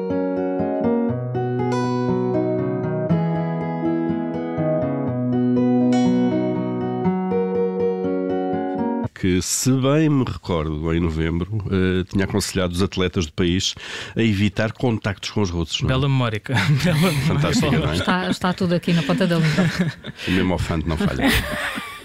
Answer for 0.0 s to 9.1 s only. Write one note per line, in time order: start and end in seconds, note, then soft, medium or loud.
0.00 0.59 F#3 medium
0.00 1.07 A#4 medium
0.10 1.07 C#4 soft
0.37 1.08 F#4 soft
0.59 0.83 G#3 soft
0.84 1.09 A#3 soft
1.09 3.05 B2 medium
1.34 1.83 F#4 soft
1.59 1.72 G#4 medium
1.72 3.08 B4 soft
1.84 3.05 F#4 soft
2.08 3.08 F#3 soft
2.34 3.06 D#4 soft
2.58 2.83 C#3 soft
2.83 3.08 D#3 medium
3.09 4.57 E3 medium
3.09 4.08 G#3 soft
3.09 4.33 B3 soft
3.09 3.34 E4 soft
3.09 3.60 G#4 medium
3.35 3.84 E4 soft
3.61 5.08 G#4 medium
3.85 5.05 E4 soft
4.09 5.04 G#3 soft
4.34 6.31 B3 soft
4.57 4.81 D#3 soft
4.82 5.07 C#3 medium
5.07 7.02 B2 medium
5.32 5.80 F#4 soft
5.56 7.02 B4 soft
5.80 5.92 D#4 soft
5.92 6.79 F#4 soft
6.05 6.54 F#3 soft
6.31 7.02 D#4 soft
6.55 7.04 F#3 soft
6.81 8.29 F#4 soft
7.04 8.52 F#3 medium
7.31 7.53 A#4 medium
7.55 7.78 A#4 soft
7.80 9.00 A#4 soft
8.04 9.00 C#4 medium
8.29 9.00 F#4 soft
8.53 8.77 G#3 soft
8.78 9.03 A#3 soft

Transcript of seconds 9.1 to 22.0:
Que, se bem me recordo, em novembro, eh, tinha aconselhado os atletas do país a evitar contactos com os russos. Não é? Bela memória. Bela memória. Fantástica, não é? Está, está tudo aqui na ponta da língua. O mesmo ofante não falha.